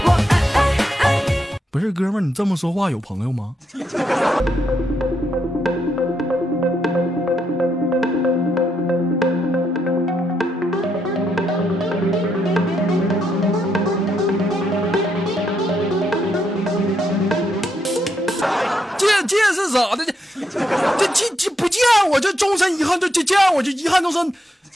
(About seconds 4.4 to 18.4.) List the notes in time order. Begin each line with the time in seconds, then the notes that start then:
Already playing: F3 C4 F4, impact
4.47 F4 F5, cross-stick
4.58 D#4
4.68 C5
4.79 F4
4.90 D#4
5.01 C5, cross-stick
5.12 F4
5.22 D#4
5.33 C5
5.44 F4
5.55 D#4
5.66 C5, cross-stick
5.76 F4
5.87 D#4
5.98 C5
6.09 F4
6.20 D#4, cross-stick
6.30 C5
6.41 F4
6.52 D#4
6.63 C5
6.74 F4
6.84 D#4, cross-stick
6.95 C5
7.06 F4
7.17 D#4
7.28 C5
7.38 F4, cross-stick
7.49 D#4
7.60 C5
7.71 F4
7.81 D#4
7.92 C5
8.03 F4, cross-stick
8.14 D#4
8.25 C5
8.35 F4
8.46 D#4
8.57 C5, cross-stick
8.68 F4
8.79 D#4
8.89 C5
9.00 F4
9.11 D#4
9.22 C5, cross-stick
9.33 F4
9.43 D#4
9.54 C5
9.65 F4
9.76 D#4, cross-stick
9.86 C5
9.97 F4
10.08 F#5
10.19 F#5
10.30 F#5
10.40 F4, cross-stick
10.62 F4
10.73 D#4 G4 G#4, cross-stick
10.84 G#3 D#5
10.94 G#3 G#4
11.05 G4 G#4
11.16 G#3 D#5
11.24 G#3 G#4
11.38 G#3 G4, cross-stick
11.48 G#4 D#5
11.59 G#3 G#4 G#5
11.70 G#3 G4
11.81 A#4 D#5
11.92 G#3 G#4, cross-stick
12.02 G#3 G4
12.13 A#4 D#5
12.24 G#3 G#4
12.35 G#3 G4
12.45 G4 D#5
12.56 G#3 G#4, cross-stick
12.67 F4 G4
12.78 G#3 D#5
12.89 G4 G#4
12.99 G#3 G4
13.10 G#3 D#5, cross-stick
13.21 G#4
13.32 G#3 G4
13.43 G#3 D#5
13.53 G#4 A#4
13.64 G#3 G4
13.75 G#3 D#5, cross-stick
13.86 G#4
13.96 G#3 G4
14.07 G#3 D#5
14.18 G#4
14.29 G#3 G4, cross-stick
14.40 G#3 D#5
14.50 G#4
14.61 G#3 G4
14.72 G#3 D#5
14.83 G#3 G#4
14.94 G4 G#4, cross-stick
15.04 G#3 D#5
15.15 G#3 G#4
15.26 G4 A#4
15.37 G#3 D#5
15.48 G#3 G#4, cross-stick
15.58 G4 A#4
15.69 G#3 D#5
15.80 G#3 G#4
15.91 G4
16.02 G#3 D#5
16.12 F4 G#4, cross-stick
16.23 G#3 G4
16.34 G4 D#5
16.45 G#3 G#4
16.56 G#3 G4
16.66 G#4 D#5, cross-stick
16.77 G#3 G#4
16.88 G#3 G4
16.99 G4 D#5
17.09 G#3 G#4
17.20 G#3 G4
17.31 F4 D#5, cross-stick
17.42 G#3 G#4
17.53 G#3 G4
17.63 C4 F4 C5, kick, cross-stick, closed hi-hat, riser
17.74 D#4 F4
17.85 F4 C5, open hi-hat
17.96 F4 C5, closed hi-hat
18.07 D#4 F4, kick, closed hi-hat
18.17 F4 C5
18.28 F4, cross-stick, open hi-hat